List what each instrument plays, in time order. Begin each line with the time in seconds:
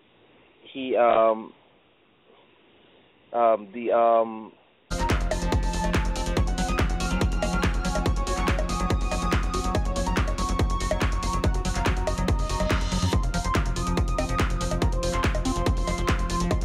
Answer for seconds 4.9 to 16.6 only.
Already playing: ambient pad F3 C4, analog synth pad F4 C5 D#5
4.99 analog synth bass F1, acid bass F3, analog synth lead A#5, clap, closed hi-hat
5.10 acid bass D#3, analog synth lead F5, kick, clap, closed hi-hat
5.21 analog synth bass F1, analog synth lead F5, closed hi-hat
5.31 analog synth bass F1, acid bass F4, analog synth lead A5, open hi-hat, high bongo
5.42 analog synth bass F1, acid bass F3, closed hi-hat
5.52 kick, closed hi-hat
5.63 analog synth bass F1, open hi-hat
5.73 analog synth bass F1, acid bass F#3, open hi-hat
5.84 analog synth bass F1, acid bass A3, closed hi-hat, high bongo
5.94 acid bass F3, kick, clap, closed hi-hat
6.05 analog synth bass F1, closed hi-hat
6.16 analog synth bass F1, acid bass C4, open hi-hat
6.26 analog synth bass F1, acid bass F3, closed hi-hat
6.37 acid bass F#3, analog synth pad F#5, analog synth lead C#6, kick, closed hi-hat
6.47 analog synth bass F#1, analog synth lead F#5, closed hi-hat
6.58 analog synth bass F#1, acid bass F#3, analog synth lead F#5, open hi-hat
6.68 analog synth bass F#1, acid bass F#3, analog synth pad G#5, analog synth lead D#6, closed hi-hat
6.75 acid bass F3, analog synth lead F#5, analog synth pad C#6, kick, clap, closed hi-hat, high bongo
6.90 analog synth bass F#1, analog synth lead F#5, closed hi-hat
7.00 analog synth bass F#1, acid bass F#4, analog synth lead F6, open hi-hat
7.11 analog synth bass F#1, acid bass F#3, closed hi-hat
7.21 acid bass F#3, kick, closed hi-hat
7.32 analog synth bass F#1, closed hi-hat
7.42 analog synth bass F#1, acid bass A#3, open hi-hat, high bongo
7.53 analog synth bass F#1, acid bass F#3, closed hi-hat
7.63 acid bass F#3, kick, clap, closed hi-hat
7.74 analog synth bass F#1, closed hi-hat
7.85 analog synth bass F#1, acid bass F#3, open hi-hat
7.95 analog synth bass F#1, acid bass F#3, closed hi-hat, high bongo
8.06 acid bass F3, analog synth lead C#6, kick, closed hi-hat
8.16 analog synth bass F#1, analog synth lead C#5, closed hi-hat
8.27 analog synth bass F#1, acid bass F#4, analog synth lead C#5, open hi-hat
8.37 analog synth bass F#1, acid bass F#3, analog synth lead C#6, clap, closed hi-hat
8.48 acid bass F#3, analog synth lead C#5, kick, clap, closed hi-hat
8.59 analog synth bass F#1, analog synth lead C#5, closed hi-hat, high bongo
8.69 analog synth bass F#1, acid bass A#3, analog synth lead D#6, open hi-hat
8.80 analog synth bass F#1, acid bass F#3, closed hi-hat
8.90 acid bass F#3, kick, closed hi-hat
9.01 analog synth bass F#1, open hi-hat
9.11 analog synth bass F#1, acid bass F#3, open hi-hat, high bongo
9.22 analog synth bass F#1, acid bass F#3, closed hi-hat
9.33 acid bass F3, kick, clap, closed hi-hat
9.43 analog synth bass F#1, closed hi-hat
9.54 analog synth bass F#1, acid bass F#4, open hi-hat
9.64 analog synth bass F#1, acid bass F#3, closed hi-hat
9.75 acid bass F#3, analog synth lead G#5, kick, closed hi-hat, high bongo
9.85 analog synth bass F#1, analog synth lead C#5, closed hi-hat
9.96 analog synth bass F#1, acid bass A#3, analog synth lead C#5, open hi-hat
10.06 analog synth bass F#1, acid bass F#3, analog synth lead A#5, analog synth pad A#5, closed hi-hat
10.17 acid bass F#3, analog synth lead C#5, kick, clap, closed hi-hat
10.28 analog synth bass F#1, analog synth lead C#5, closed hi-hat, high bongo
10.38 analog synth bass F#1, acid bass F#3, analog synth lead C#6, open hi-hat
10.49 analog synth bass F#1, acid bass F#3, closed hi-hat
10.59 acid bass F3, kick, closed hi-hat
10.70 analog synth bass F#1, closed hi-hat
10.80 analog synth bass F#1, acid bass F#4, open hi-hat
10.91 analog synth bass F#1, acid bass F#3, closed hi-hat, high bongo
11.02 acid bass F#3, kick, clap, closed hi-hat
11.12 analog synth bass F#1, closed hi-hat
11.23 analog synth bass F#1, acid bass A#3, open hi-hat
11.33 analog synth bass F#1, acid bass F#3, closed hi-hat
11.44 acid bass F#3, analog synth lead F#5, kick, closed hi-hat, high bongo
11.54 analog synth bass F#1, analog synth lead F#4, closed hi-hat
11.65 analog synth bass F#1, acid bass F#3, analog synth lead F#4, open hi-hat
11.75 analog synth bass F#1, acid bass F#3, analog synth lead F5, clap, closed hi-hat
11.86 acid bass F3, analog synth lead F#4, kick, clap, closed hi-hat
11.97 analog synth bass F#1, analog synth lead F#4, closed hi-hat
12.07 analog synth bass F#1, acid bass F#4, analog synth lead D#5, open hi-hat, high bongo
12.18 analog synth bass F#1, acid bass F#3, closed hi-hat
12.28 acid bass F#3, kick, closed hi-hat, reverse cymbal
12.39 analog synth bass F#1, open hi-hat
12.49 analog synth bass F#1, acid bass F#4, open hi-hat
12.60 analog synth bass F#1, acid bass F#3, closed hi-hat, high bongo
12.71 acid bass F#3, kick, clap, closed hi-hat
12.81 analog synth bass F#1, closed hi-hat
12.92 analog synth bass F#1, acid bass F#3, open hi-hat
13.02 analog synth bass F#2, acid bass F#3, closed hi-hat
13.13 acid bass F3, ambient pad F3 C4, analog synth pad F4, analog synth lead C6, kick, closed hi-hat
13.23 analog synth bass F1, analog synth lead F5, closed hi-hat
13.34 analog synth bass F1, acid bass F3, analog synth lead F5, analog synth pad F5, open hi-hat
13.44 analog synth bass F1, acid bass F3, analog synth lead C6, closed hi-hat
13.55 acid bass D#3, analog synth lead F5, kick, clap, closed hi-hat, high bongo
13.66 analog synth bass F1, analog synth lead F5, closed hi-hat
13.76 analog synth bass F1, acid bass F4, analog synth lead D#6, open hi-hat
13.87 analog synth bass F1, acid bass F3, closed hi-hat
13.91 analog synth pad C5
13.97 acid bass F3, kick, closed hi-hat
14.08 analog synth bass F1, closed hi-hat
14.18 analog synth bass F1, acid bass C4, open hi-hat, high bongo
14.29 analog synth bass F1, acid bass F3, closed hi-hat
14.39 acid bass F3, kick, clap, closed hi-hat
14.50 analog synth bass F1, closed hi-hat
14.61 analog synth bass F1, acid bass F3, open hi-hat
14.71 analog synth bass F1, acid bass F3, closed hi-hat, high bongo
14.82 acid bass D#3, analog synth lead A#5, kick, closed hi-hat
14.92 analog synth bass F1, analog synth lead C5, closed hi-hat
15.03 analog synth bass F1, acid bass F4, analog synth lead C5, open hi-hat
15.13 analog synth bass F1, acid bass F3, analog synth lead C6, clap, closed hi-hat
15.24 acid bass F3, analog synth lead C5, kick, clap, closed hi-hat
15.35 analog synth bass F1, analog synth lead C5, closed hi-hat, high bongo
15.45 analog synth bass F1, acid bass C4, analog synth lead C6, open hi-hat
15.56 analog synth bass F1, acid bass F3, closed hi-hat
15.66 acid bass F3, kick, closed hi-hat
15.77 analog synth bass F1, open hi-hat
15.87 analog synth bass F1, acid bass F3, open hi-hat, high bongo
15.98 analog synth bass F1, acid bass F3, closed hi-hat
16.09 acid bass D#3, kick, clap, closed hi-hat
16.19 analog synth bass F1, closed hi-hat
16.30 analog synth bass F1, acid bass F4, open hi-hat
16.40 analog synth bass F1, acid bass F3, closed hi-hat
16.51 analog synth lead C6, kick, closed hi-hat, high bongo
16.61 analog synth bass F1, analog synth lead F5, closed hi-hat